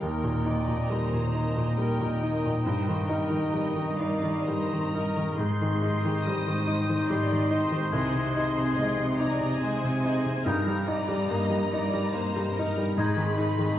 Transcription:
0.01 cello section D#2, grand piano D#2, clarinet D#4, viola section A#4, oboe D#5, violin section G5, flute section A#5
0.23 grand piano A#2
0.45 grand piano D#4, violin section A#4 D#5, viola section D5
0.68 grand piano A#2
0.90 cello section D#2, grand piano G3, viola section C5, violin section A#5
1.13 grand piano A#2
1.34 grand piano D#4, violin section A#4 D#5
1.57 grand piano A#2
1.77 cello section D#2, grand piano G3, viola section A#4, violin section G5
2.01 grand piano A#2
2.20 grand piano D#4, violin section A#4 D#5, viola section D#5
2.45 grand piano A#2
2.64 cello section G2, grand piano G2, violin section A#4 D#5 G5, viola section C5
2.88 grand piano D#3
3.09 grand piano D#4, viola section A#4, violin section A#4 D#5
3.30 grand piano D#3
3.52 cello section G2, grand piano G3, viola section D#5
3.75 grand piano D#3
3.98 grand piano D#4, violin section A#4 D#5 F5, viola section D5
4.23 grand piano D#3
4.46 cello section G2, grand piano G3, viola section C5, violin section A#5
4.72 grand piano D#3
4.92 grand piano D#4, violin section A#4 D#5, viola section A#4
5.16 grand piano D#3
5.36 cello section G#2, grand piano G#2, clarinet D#4, viola section G#4, oboe D#5, violin section C6, flute section G6
5.61 grand piano D#3
5.81 grand piano D#4, violin section G4 D#5
6.05 grand piano D#3
6.24 cello section G#2, grand piano G3, viola section C5, violin section D#6
6.47 grand piano D#3
6.67 grand piano D#4, violin section G4 D#5
6.89 grand piano D#3
7.09 cello section G#2, grand piano G3, viola section D5, violin section C6
7.31 grand piano D#3
7.49 grand piano D#4, violin section G4 D#5, viola section C5
7.72 grand piano D#3
7.91 grand piano C2, cello section C3, violin section G#4 D#5 C6, flute section G#6
8.15 grand piano C3
8.33 grand piano D#4, violin section G#4 D#5
8.58 grand piano C3
8.76 cello section C3, grand piano G#3, viola section D#5
8.99 grand piano C3
9.17 grand piano D#4, violin section G#4 D#5 A#5, viola section D5
9.40 grand piano C3
9.60 cello section C3, grand piano G#3, viola section C5, violin section G#5
9.84 grand piano C3
10.02 grand piano D#4, violin section G#4 D#5, viola section C5
10.26 grand piano C3
10.44 cello section G2, grand piano G2, clarinet D#4, viola section A#4, oboe D#5, violin section A#5, flute section G6
10.67 grand piano G3
10.87 violin section D#4 D#5, grand piano D#4, viola section D5
11.09 grand piano G3
11.30 cello section G2, grand piano A#3, viola section D#5
11.50 grand piano G3
11.71 violin section D#4 D#5, grand piano D#4, viola section D5
11.94 grand piano G3
12.14 cello section G2, grand piano A#3, viola section C5
12.36 grand piano G3
12.55 violin section D#4 D#5, grand piano D#4, viola section A#4
12.77 grand piano G3
12.96 cello section G#2, grand piano G#2, violin section D#4 D#5 B5, clarinet D#4, viola section G#4, oboe D#5, flute section G#6
13.16 grand piano D#3
13.37 violin section D#4 D#5, grand piano D#4
13.58 grand piano D#3

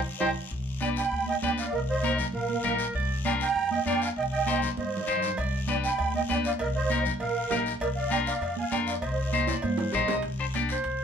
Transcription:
0.20 upright bass C2, clean electric guitar G4 A#4 C5, accordion C5 D#5 G5, clarinet C5, low conga, high timbale, long guiro
0.51 upright bass C2, long guiro
0.80 clean electric guitar D4 G4 B4, accordion D5 G5, high conga, short guiro
0.96 accordion G5 B5, short guiro
1.12 upright bass D2, long guiro
1.26 accordion D#5 G5, high conga
1.42 upright bass D2, clean electric guitar D4 G4 B4, accordion D5 G5, high conga, short guiro
1.58 accordion D5 F5, short guiro
1.73 upright bass C2, accordion A#4 D#5, long guiro
1.90 accordion C5 D#5
2.03 clean electric guitar D#4 G4 A#4, high conga, short guiro
2.19 low conga, short guiro
2.32 upright bass A#1, accordion A#4 F5, long guiro
2.49 high conga
2.63 upright bass A#1, clean electric guitar D#4 G4 A#4, clarinet A#4, high conga, low conga, short guiro
2.79 short guiro
2.94 upright bass C2, clarinet D5, long guiro
3.25 clean electric guitar D4 F4 A#4, accordion D5 G5, high conga, short guiro
3.40 accordion G5 A#5, short guiro
3.55 upright bass F2, long guiro
3.71 accordion D#5 G5, high conga
3.86 upright bass F2, clean electric guitar D4 F4 A#4, accordion D5 G5, high conga, short guiro
4.02 accordion F5 G#5, short guiro
4.16 upright bass C2, accordion D#5 G5, long guiro
4.32 accordion D#5 G5
4.46 clean electric guitar D#4 G4 C5, high conga, short guiro
4.62 low conga, short guiro
4.77 upright bass G2, accordion C5 D#5, high conga, long guiro
4.97 low conga
5.07 upright bass G2, clean electric guitar D#4 G4 C5, clarinet C5, short guiro
5.17 low conga
5.22 short guiro
5.27 low conga
5.37 upright bass C2, clarinet D5, cowbell, long guiro
5.67 clean electric guitar D4 G4 B4, accordion D5 G5, high conga, short guiro
5.84 accordion G5 B5, short guiro
5.98 upright bass D2, cowbell, long guiro
6.14 accordion D#5 G5, high conga
6.29 upright bass D2, clean electric guitar D4 G4 B4, accordion D5 G5, high conga, short guiro
6.44 accordion D5 F5, short guiro
6.59 upright bass C2, accordion A#4 D#5, cowbell, long guiro
6.76 accordion C5 D#5
6.90 clean electric guitar D#4 G4 A#4, high conga, short guiro
7.05 low conga, short guiro
7.20 upright bass A#1, accordion A#4 F5, cowbell, long guiro
7.50 upright bass A#1, clean electric guitar D#4 G4 A#4, high conga, low conga, low timbale, short guiro
7.66 short guiro
7.80 upright bass C2, accordion A#4 D5, cowbell, long guiro
7.96 accordion D5 F5
8.10 clean electric guitar D4 F4 A#4, accordion D5 G5, high conga, short guiro
8.27 accordion D5 F5, short guiro
8.41 upright bass F2, cowbell, long guiro
8.56 accordion F5 G#5, high conga
8.72 upright bass F2, clean electric guitar D4 F4 A#4, accordion D5 G5, high conga, short guiro
8.87 accordion D5 F5, short guiro
9.01 upright bass C2, accordion C5 D#5, cowbell, long guiro
9.32 clean electric guitar D#4 G4 C5, clarinet D#5, high conga, short guiro
9.47 clarinet D5, high conga, high timbale, short guiro
9.62 upright bass G2, clarinet C5, cowbell, high conga, long guiro
9.78 clarinet C5, low conga, high timbale
9.92 upright bass A#1, clean electric guitar D#4 G4 C5, clarinet D#5, low conga, low timbale, short guiro
10.08 upright bass C2, low conga, low timbale, short guiro
10.22 upright bass C2, high conga, high timbale, long guiro
10.39 clean electric guitar D4 G4 C5
10.54 clean electric guitar D4 G4 D5, high conga, high timbale, short guiro
10.69 clarinet C5, high timbale, short guiro
10.84 upright bass C2, high conga, high timbale, long guiro

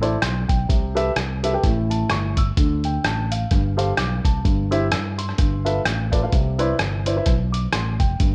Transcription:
Already playing: fingered electric bass A1
0.01 upright piano E4 A4 C5 D5, closed hi-hat
0.22 fingered electric bass B1, upright piano C6, cross-stick, closed hi-hat
0.48 fingered electric bass B1, upright piano G5, kick, closed hi-hat
0.69 fingered electric bass C2, upright piano C3, kick, closed hi-hat
0.95 upright piano G4 A4 B4 E5, closed hi-hat
1.16 fingered electric bass C2, cross-stick, closed hi-hat
1.43 upright piano G4 A4 B4 E5, closed hi-hat
1.53 upright piano G4 A4 B4 G5
1.63 fingered electric bass A1, upright piano A2, kick, cross-stick, closed hi-hat
1.90 upright piano A5, closed hi-hat
2.10 fingered electric bass G1, upright piano C#6, cross-stick, closed hi-hat
2.37 upright piano E6, kick, closed hi-hat
2.57 fingered electric bass D2, upright piano D3, kick, closed hi-hat
2.84 upright piano G5, closed hi-hat
3.04 fingered electric bass A1, upright piano A5, cross-stick, closed hi-hat
3.31 upright piano F5, closed hi-hat
3.51 fingered electric bass G1, upright piano G2, kick, cross-stick, closed hi-hat
3.77 upright piano G4 A4 C5 F5, closed hi-hat
3.97 fingered electric bass B1, upright piano D6, cross-stick, closed hi-hat
4.25 fingered electric bass C2, upright piano A5, kick, closed hi-hat
4.45 fingered electric bass G1, upright piano G2, kick, closed hi-hat
4.71 upright piano E4 G4 C5 E5, closed hi-hat
4.92 fingered electric bass G2, upright piano E6, cross-stick, closed hi-hat
5.18 upright piano C6, closed hi-hat
5.29 cross-stick
5.38 fingered electric bass G1, upright piano G2, kick, cross-stick, closed hi-hat
5.65 upright piano F4 A4 B4 E5, closed hi-hat
5.85 fingered electric bass A1, cross-stick, closed hi-hat
6.12 upright piano F4 A4 B4 D5, kick, closed hi-hat
6.22 upright piano F4 A4 B4 F5
6.32 fingered electric bass C2, upright piano C3, kick, closed hi-hat
6.59 upright piano E4 B4 C5 D5, closed hi-hat
6.79 fingered electric bass G1, cross-stick, closed hi-hat
7.06 upright piano E4 B4 C5 D5, closed hi-hat
7.16 upright piano E4 B4 C5 E5
7.26 fingered electric bass B1, kick, cross-stick, closed hi-hat
7.52 upright piano D6, closed hi-hat
7.73 fingered electric bass A1, upright piano C6, cross-stick, closed hi-hat
8.00 fingered electric bass F1, upright piano G5, kick, closed hi-hat
8.20 fingered electric bass G1, upright piano G2, kick, closed hi-hat

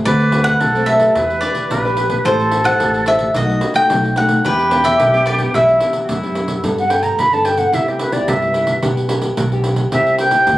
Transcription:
0.05 upright bass D2, nylon-string guitar D3 A3 C4 F#4, flute B4, cavaquinho D5, pandeiro
0.20 pandeiro
0.32 nylon-string guitar A3 C4 F#4, pandeiro
0.44 cavaquinho F#5, pandeiro
0.60 upright bass B1, nylon-string guitar A2, flute A4, pandeiro
0.75 nylon-string guitar A3 C4 F#4, pandeiro
0.86 cavaquinho E5, pandeiro
1.00 nylon-string guitar D4 G4 B4, pandeiro
1.15 upright bass E2, nylon-string guitar E3, flute B4, pandeiro
1.30 pandeiro
1.41 nylon-string guitar D4 G4 B4, cavaquinho D5, pandeiro
1.55 pandeiro
1.70 upright bass A#1, flute B4, pandeiro
1.85 nylon-string guitar D4 G4 B4, pandeiro
1.97 pandeiro
2.10 pandeiro
2.25 upright bass A1, nylon-string guitar A3 E4 G4 C5, flute A4, cavaquinho C5, pandeiro
2.40 pandeiro
2.51 pandeiro
2.64 nylon-string guitar E4 G4 C5, cavaquinho F#5, pandeiro
2.80 upright bass A1, nylon-string guitar E3, pandeiro
2.94 pandeiro
3.06 nylon-string guitar E4 G4 C5, cavaquinho E5, pandeiro
3.19 pandeiro
3.34 upright bass B1, nylon-string guitar B2 A3 D#4 F#4, flute F#4, cavaquinho D#5, pandeiro
3.49 pandeiro
3.61 pandeiro
3.74 nylon-string guitar A3 D#4, cavaquinho G5, pandeiro
3.90 upright bass B1, nylon-string guitar F#3, pandeiro
4.04 pandeiro
4.16 nylon-string guitar A3 D#4 F#4, cavaquinho F#5, pandeiro
4.29 pandeiro
4.44 upright bass E2, nylon-string guitar E3 B3 D4 G4, flute G4, cavaquinho B4, pandeiro
4.59 pandeiro
4.71 nylon-string guitar B3 D4 G4, pandeiro
4.84 cavaquinho E5, pandeiro
5.00 upright bass B1, nylon-string guitar B2, pandeiro
5.14 nylon-string guitar B3 D4 G4, pandeiro
5.26 cavaquinho D5, pandeiro
5.38 nylon-string guitar B3 D4 G4, pandeiro
5.54 upright bass B1, nylon-string guitar E3 B3 D4 G4, flute E4, cavaquinho E5, pandeiro
5.68 pandeiro
5.80 nylon-string guitar B3 D4 G4, pandeiro
5.93 pandeiro
6.03 flute F#4
6.09 upright bass F#2, nylon-string guitar B2, flute E4, pandeiro
6.23 nylon-string guitar B3 D4 G4, pandeiro
6.35 pandeiro
6.48 pandeiro
6.63 upright bass G2, nylon-string guitar G3 B3 D4 A4, pandeiro
6.78 flute F#5, pandeiro
6.90 nylon-string guitar B3 D4 A4, flute G5, pandeiro
7.03 flute A#5, pandeiro
7.18 upright bass G2, nylon-string guitar D3, flute B5, pandeiro
7.33 nylon-string guitar B3 D4 A4, flute A5, pandeiro
7.45 flute G5, pandeiro
7.57 flute F#5, pandeiro
7.73 upright bass C2, nylon-string guitar C3 B3 E4 G4, flute E5, pandeiro
7.88 flute G4, pandeiro
7.99 flute B4, pandeiro
8.12 nylon-string guitar B3 E4 G4, flute D5, pandeiro
8.28 upright bass C2, nylon-string guitar G2, flute E5, pandeiro
8.42 pandeiro
8.54 nylon-string guitar B3 E4 G4, pandeiro
8.67 pandeiro
8.82 upright bass B1, nylon-string guitar B2 B3 D4 G4, pandeiro
8.97 pandeiro
9.09 nylon-string guitar B3 D4 G4, pandeiro
9.22 pandeiro
9.37 upright bass B1, nylon-string guitar B2, pandeiro
9.52 nylon-string guitar B3 D4 G4, pandeiro
9.64 pandeiro
9.76 pandeiro
9.92 upright bass C2, nylon-string guitar C3 C4 E4 G4, flute E5, pandeiro
10.06 pandeiro
10.18 flute G5, pandeiro
10.31 nylon-string guitar C4 E4 G4, pandeiro
10.47 upright bass D2, nylon-string guitar G2, pandeiro

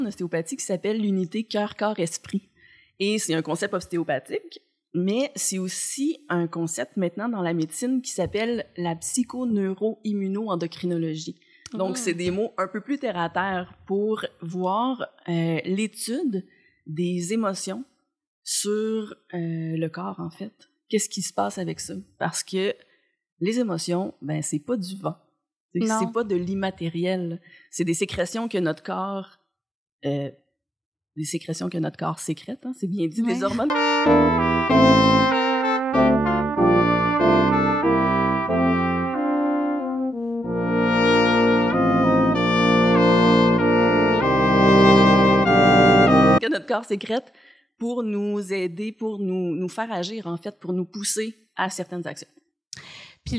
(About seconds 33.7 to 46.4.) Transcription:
Already playing: flugelhorn D4
33.75 trumpet A#4
34.06 tuba E2, euphonium A#3, french horn D4, flugelhorn E4, trumpet A4
34.39 trumpet G4
34.69 tuba A1, euphonium A3, flugelhorn C4, french horn C4, trumpet C5
35.32 trumpet A#4
35.63 trumpet A4
35.94 tuba D2, euphonium A3, french horn C4, flugelhorn D4, trumpet G4
36.25 trumpet F4
36.57 tuba A#1, euphonium G3, flugelhorn D4, french horn F4, trumpet D5
37.19 tuba C2, euphonium A3, french horn F4, trumpet C5
37.51 trumpet A4
37.83 tuba C2, euphonium A#3, flugelhorn E4, french horn E4, trumpet G4
38.48 tuba F2, euphonium A3, french horn C4, flugelhorn C4, trumpet G4
39.15 french horn D4, trumpet F4
39.81 french horn C4
40.13 french horn A#3
40.44 tuba A#1, euphonium F3, french horn A#3, flugelhorn D4, trumpet A#4
41.72 tuba A1, euphonium F3, french horn C4, flugelhorn F4, trumpet D#5
42.05 flugelhorn D#4
42.35 tuba A#1, euphonium F3, french horn A#3, flugelhorn D4, trumpet D5
42.96 trumpet C5
43.59 euphonium F3, french horn A#3, flugelhorn D4, trumpet A#4
43.90 french horn A3
44.21 tuba C2, euphonium D#3, french horn G3, flugelhorn G4, trumpet C5
45.46 tuba B1, euphonium D3, french horn G3, flugelhorn G4, trumpet F5
46.07 tuba C2, euphonium D#3, french horn C4, flugelhorn G4, trumpet D#5

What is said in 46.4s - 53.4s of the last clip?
que notre corps sécrète pour nous aider, pour nous, nous faire agir, en fait, pour nous pousser à certaines actions. Puis